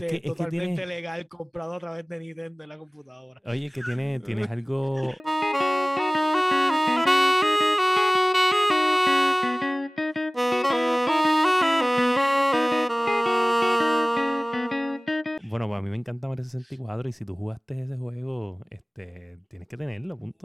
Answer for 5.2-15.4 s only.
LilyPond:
<<
  \new Staff \with { instrumentName = "Clean electric guitar" } { \time 7/4 \key gis \minor \tempo 4 = 165 r8 gis'8 fis'4 fis'8 dis'4 cis'4 b8 cis'4 dis'8 dis'8 | r8 gis'8 fis'4 fis'8 dis'4 cis'4 b8 cis'4 dis'8 dis'8 | r8 fis'8 e'4 e'8 dis'4 cis'4 b8 cis'4 dis'8 dis'8 | r8 gis'8 fis'4 fis'8 dis'4 cis'4 b8 cis'4 dis'8 dis'8 | }
  \new Staff \with { instrumentName = "Tenor saxophone" } { \time 7/4 \key gis \minor dis'8. cis'4~ cis'16 dis'4 fis'4 dis'8. e'16 fis'4 gis'4 | fis'4. fis'8 gis'8 fis'2. r4. | b8. cis'16 b4 dis'4 fis'8 e'8 b4 cis'4 b4 | ais1. r4 | }
>>